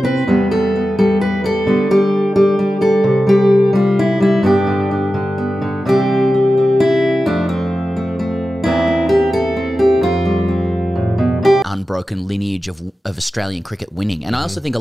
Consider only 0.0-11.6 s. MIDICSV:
0, 0, Header, 1, 2, 480
1, 0, Start_track
1, 0, Tempo, 465477
1, 273, Time_signature, 3, 2, 24, 8
1, 11986, End_track
2, 0, Start_track
2, 0, Title_t, "Steel-string acoustic guitar"
2, 0, Program_c, 0, 25
2, 0, Note_on_c, 0, 48, 59
2, 0, Note_on_c, 0, 64, 46
2, 0, Note_on_c, 0, 67, 42
2, 34, Note_on_c, 0, 60, 54
2, 47, Note_on_c, 0, 71, 82
2, 245, Note_off_c, 0, 48, 0
2, 246, Note_off_c, 0, 60, 0
2, 253, Note_off_c, 0, 64, 0
2, 281, Note_on_c, 0, 40, 56
2, 287, Note_on_c, 0, 55, 43
2, 293, Note_off_c, 0, 67, 0
2, 297, Note_on_c, 0, 59, 43
2, 525, Note_off_c, 0, 71, 0
2, 530, Note_on_c, 0, 69, 75
2, 531, Note_off_c, 0, 55, 0
2, 535, Note_on_c, 0, 55, 53
2, 776, Note_off_c, 0, 59, 0
2, 780, Note_on_c, 0, 59, 35
2, 1004, Note_off_c, 0, 69, 0
2, 1012, Note_off_c, 0, 55, 0
2, 1016, Note_on_c, 0, 55, 57
2, 1017, Note_on_c, 0, 69, 75
2, 1246, Note_off_c, 0, 69, 0
2, 1252, Note_on_c, 0, 71, 80
2, 1482, Note_off_c, 0, 55, 0
2, 1484, Note_off_c, 0, 71, 0
2, 1486, Note_on_c, 0, 55, 58
2, 1501, Note_on_c, 0, 69, 86
2, 1716, Note_off_c, 0, 55, 0
2, 1719, Note_off_c, 0, 40, 0
2, 1720, Note_on_c, 0, 50, 65
2, 1722, Note_off_c, 0, 59, 0
2, 1727, Note_on_c, 0, 55, 42
2, 1734, Note_on_c, 0, 59, 44
2, 1960, Note_off_c, 0, 55, 0
2, 1962, Note_off_c, 0, 59, 0
2, 1964, Note_on_c, 0, 55, 54
2, 1970, Note_on_c, 0, 67, 88
2, 2416, Note_off_c, 0, 67, 0
2, 2426, Note_off_c, 0, 55, 0
2, 2430, Note_on_c, 0, 55, 52
2, 2431, Note_on_c, 0, 67, 78
2, 2440, Note_off_c, 0, 69, 0
2, 2666, Note_off_c, 0, 55, 0
2, 2670, Note_on_c, 0, 55, 49
2, 2893, Note_off_c, 0, 55, 0
2, 2897, Note_on_c, 0, 55, 62
2, 2903, Note_on_c, 0, 69, 78
2, 3132, Note_on_c, 0, 48, 61
2, 3140, Note_off_c, 0, 67, 0
2, 3142, Note_off_c, 0, 50, 0
2, 3364, Note_off_c, 0, 55, 0
2, 3368, Note_on_c, 0, 55, 57
2, 3392, Note_on_c, 0, 67, 86
2, 3842, Note_off_c, 0, 55, 0
2, 3846, Note_on_c, 0, 55, 58
2, 3859, Note_off_c, 0, 69, 0
2, 3865, Note_off_c, 0, 67, 0
2, 3871, Note_on_c, 0, 65, 71
2, 4105, Note_off_c, 0, 65, 0
2, 4117, Note_on_c, 0, 64, 81
2, 4330, Note_off_c, 0, 55, 0
2, 4334, Note_on_c, 0, 55, 62
2, 4343, Note_off_c, 0, 64, 0
2, 4356, Note_on_c, 0, 64, 73
2, 4546, Note_off_c, 0, 48, 0
2, 4564, Note_on_c, 0, 43, 67
2, 4572, Note_on_c, 0, 50, 45
2, 4576, Note_off_c, 0, 55, 0
2, 4580, Note_on_c, 0, 59, 45
2, 4585, Note_on_c, 0, 62, 44
2, 4587, Note_off_c, 0, 64, 0
2, 4600, Note_on_c, 0, 67, 76
2, 4801, Note_off_c, 0, 50, 0
2, 4813, Note_on_c, 0, 50, 54
2, 5053, Note_off_c, 0, 62, 0
2, 5065, Note_on_c, 0, 62, 40
2, 5289, Note_off_c, 0, 50, 0
2, 5301, Note_on_c, 0, 50, 54
2, 5536, Note_off_c, 0, 59, 0
2, 5549, Note_on_c, 0, 59, 42
2, 5778, Note_off_c, 0, 50, 0
2, 5790, Note_on_c, 0, 50, 62
2, 5993, Note_off_c, 0, 43, 0
2, 6004, Note_off_c, 0, 59, 0
2, 6004, Note_off_c, 0, 62, 0
2, 6032, Note_off_c, 0, 50, 0
2, 6037, Note_on_c, 0, 48, 59
2, 6040, Note_off_c, 0, 67, 0
2, 6045, Note_on_c, 0, 52, 45
2, 6051, Note_on_c, 0, 55, 43
2, 6060, Note_on_c, 0, 60, 45
2, 6072, Note_on_c, 0, 67, 97
2, 6537, Note_off_c, 0, 60, 0
2, 6542, Note_on_c, 0, 60, 40
2, 6776, Note_off_c, 0, 60, 0
2, 6780, Note_on_c, 0, 60, 40
2, 7011, Note_off_c, 0, 67, 0
2, 7015, Note_on_c, 0, 64, 87
2, 7451, Note_off_c, 0, 48, 0
2, 7456, Note_off_c, 0, 52, 0
2, 7482, Note_on_c, 0, 41, 61
2, 7483, Note_off_c, 0, 60, 0
2, 7484, Note_off_c, 0, 64, 0
2, 7487, Note_off_c, 0, 55, 0
2, 7488, Note_on_c, 0, 62, 79
2, 7495, Note_on_c, 0, 53, 47
2, 7501, Note_on_c, 0, 57, 43
2, 7719, Note_off_c, 0, 62, 0
2, 7723, Note_on_c, 0, 60, 68
2, 8200, Note_off_c, 0, 57, 0
2, 8212, Note_on_c, 0, 57, 44
2, 8435, Note_off_c, 0, 57, 0
2, 8448, Note_on_c, 0, 57, 48
2, 8882, Note_off_c, 0, 41, 0
2, 8887, Note_off_c, 0, 57, 0
2, 8889, Note_off_c, 0, 53, 0
2, 8905, Note_on_c, 0, 64, 96
2, 8911, Note_off_c, 0, 60, 0
2, 8920, Note_on_c, 0, 40, 72
2, 8925, Note_on_c, 0, 52, 49
2, 8934, Note_on_c, 0, 58, 47
2, 8939, Note_on_c, 0, 60, 52
2, 9140, Note_off_c, 0, 58, 0
2, 9152, Note_on_c, 0, 58, 46
2, 9370, Note_off_c, 0, 64, 0
2, 9375, Note_on_c, 0, 67, 88
2, 9615, Note_off_c, 0, 67, 0
2, 9625, Note_on_c, 0, 69, 97
2, 9860, Note_off_c, 0, 60, 0
2, 9864, Note_on_c, 0, 60, 47
2, 10092, Note_off_c, 0, 69, 0
2, 10096, Note_on_c, 0, 67, 75
2, 10307, Note_off_c, 0, 58, 0
2, 10312, Note_off_c, 0, 52, 0
2, 10320, Note_off_c, 0, 40, 0
2, 10324, Note_on_c, 0, 41, 64
2, 10334, Note_off_c, 0, 67, 0
2, 10344, Note_on_c, 0, 65, 85
2, 10573, Note_on_c, 0, 55, 42
2, 10806, Note_off_c, 0, 60, 0
2, 10810, Note_on_c, 0, 60, 38
2, 11297, Note_on_c, 0, 45, 55
2, 11526, Note_off_c, 0, 45, 0
2, 11530, Note_on_c, 0, 47, 62
2, 11550, Note_off_c, 0, 65, 0
2, 11755, Note_off_c, 0, 41, 0
2, 11758, Note_off_c, 0, 60, 0
2, 11779, Note_off_c, 0, 47, 0
2, 11783, Note_on_c, 0, 48, 65
2, 11806, Note_on_c, 0, 67, 94
2, 11986, Note_off_c, 0, 48, 0
2, 11986, Note_off_c, 0, 55, 0
2, 11986, Note_off_c, 0, 67, 0
2, 11986, End_track
0, 0, End_of_file